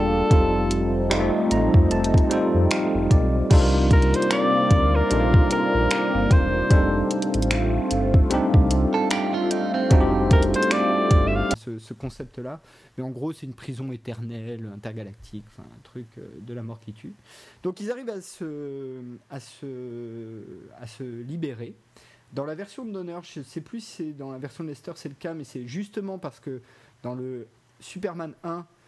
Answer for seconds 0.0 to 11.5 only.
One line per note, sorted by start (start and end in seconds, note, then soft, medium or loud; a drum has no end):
0.00 0.22 E1 medium
0.00 0.27 G3 medium
0.00 0.30 G3 medium
0.00 0.33 A#3 medium
0.00 0.27 D4 medium
0.00 0.33 D4 medium
0.00 0.27 F4 medium
0.00 0.32 F4 medium
0.00 0.27 G4 medium
0.00 0.33 G#4 medium
0.00 0.33 A4 medium
0.00 1.12 A4 loud
0.30 1.30 F1 loud
0.30 3.47 F3 medium
0.30 0.80 G3 medium
0.30 3.47 A3 medium
0.30 3.47 C4 medium
0.30 0.80 C4 medium
0.30 3.47 D#4 medium
0.30 0.81 D#4 medium
0.30 0.81 F4 medium
0.30 0.81 A4 medium
0.30 kick loud
0.30 closed hi-hat medium
0.71 closed hi-hat medium
1.10 1.84 G3 medium
1.10 1.84 C4 medium
1.10 1.85 D#4 medium
1.10 1.85 F4 medium
1.10 1.20 G4 medium
1.10 finger snap loud
1.10 closed hi-hat medium
1.20 1.89 A3 medium
1.51 1.69 A1 medium
1.51 1.88 A#5 medium
1.51 closed hi-hat medium
1.74 1.87 F2 medium
1.74 kick medium
1.91 2.22 F1 loud
1.91 2.28 A5 medium
1.91 closed hi-hat medium
2.04 closed hi-hat medium
2.14 kick medium
2.14 closed hi-hat soft
2.30 3.04 G3 medium
2.30 3.04 C4 medium
2.30 3.05 D#4 medium
2.30 3.05 F4 medium
2.30 3.05 A4 medium
2.30 2.68 G5 medium
2.30 closed hi-hat medium
2.54 2.67 F2 loud
2.71 3.08 F5 medium
2.71 finger snap loud
2.71 closed hi-hat medium
2.94 3.07 F1 medium
3.11 3.42 B1 medium
3.11 3.48 D5 medium
3.11 kick medium
3.11 closed hi-hat medium
3.50 4.14 C2 loud
3.50 6.68 C3 medium
3.50 4.49 G3 medium
3.50 6.68 A#3 medium
3.50 11.47 C4 medium
3.50 4.50 D4 medium
3.50 4.50 D#4 medium
3.50 6.68 F4 loud
3.50 4.51 F4 medium
3.50 3.60 A4 medium
3.50 6.68 D5 medium
3.50 kick loud
3.50 closed hi-hat medium
3.50 crash medium
3.60 4.54 A#4 medium
3.91 4.17 A#4 medium
3.91 kick loud
3.91 closed hi-hat medium
4.02 closed hi-hat soft
4.14 4.32 C5 medium
4.14 closed hi-hat medium
4.22 closed hi-hat medium
4.31 4.97 D5 loud
4.31 finger snap loud
4.31 closed hi-hat medium
4.71 5.02 D2 medium
4.71 kick medium
4.71 closed hi-hat medium
4.96 5.52 A#4 medium
5.10 5.42 A#1 loud
5.10 6.09 G3 medium
5.10 6.10 D4 medium
5.10 6.10 D#4 medium
5.10 6.10 F4 medium
5.10 5.20 A4 medium
5.10 closed hi-hat medium
5.20 6.14 A#4 medium
5.34 kick medium
5.51 6.34 A#4 loud
5.51 closed hi-hat medium
5.74 5.87 A#1 medium
5.91 finger snap loud
5.91 closed hi-hat medium
6.14 6.27 G1 medium
6.31 6.62 E1 medium
6.31 7.12 C5 medium
6.31 kick medium
6.31 closed hi-hat medium
6.70 7.02 F1 loud
6.70 7.69 G3 medium
6.70 11.54 A3 medium
6.70 7.70 C4 medium
6.70 7.70 D4 medium
6.70 7.70 D#4 medium
6.70 11.54 F4 medium
6.70 7.71 A4 medium
6.70 kick loud
6.70 closed hi-hat medium
7.11 closed hi-hat medium
7.22 closed hi-hat medium
7.34 7.79 A1 medium
7.34 closed hi-hat medium
7.42 closed hi-hat medium
7.51 finger snap loud
7.51 closed hi-hat medium
7.91 8.22 G1 medium
7.91 closed hi-hat medium
8.14 kick medium
8.30 8.40 C2 soft
8.30 9.29 G3 medium
8.30 9.30 C4 medium
8.30 9.30 D4 medium
8.30 9.31 D#4 medium
8.30 9.31 G4 medium
8.30 closed hi-hat medium
8.54 8.86 C2 medium
8.54 kick medium
8.71 closed hi-hat medium
8.94 9.10 A4 medium
9.11 9.33 G4 medium
9.11 finger snap loud
9.11 closed hi-hat medium
9.34 9.51 F4 medium
9.51 9.73 D#4 medium
9.51 closed hi-hat medium
9.74 10.90 C4 medium
9.90 10.54 F1 loud
9.90 10.89 G3 medium
9.90 10.90 C4 medium
9.90 10.90 D4 medium
9.90 10.91 D#4 medium
9.90 10.00 F#4 medium
9.90 kick loud
9.90 closed hi-hat medium
10.00 10.94 G4 medium
10.31 10.43 A#4 medium
10.31 kick medium
10.31 closed hi-hat medium
10.42 closed hi-hat medium
10.54 10.74 C5 medium
10.54 closed hi-hat medium
10.62 closed hi-hat medium
10.71 11.29 D5 loud
10.71 finger snap loud
10.71 closed hi-hat medium
11.11 11.42 G1 medium
11.11 kick medium
11.11 closed hi-hat medium
11.27 11.37 E5 medium
11.36 11.54 F5 loud
11.50 11.54 D#1 loud
11.50 11.54 G3 medium
11.50 11.54 C4 medium
11.50 11.54 D5 medium
11.50 closed hi-hat medium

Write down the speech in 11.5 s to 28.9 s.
ce, concept-là. Mais en gros c'est une prison éternelle, intergalactique, enfin un truc de la mort qui tue. Donc ils arrivent à se, libérer. Dans la version de Donner, je ne sais plus si dans la version de Lester c'est le cas, mais c'est justement parce que dans le Superman 1,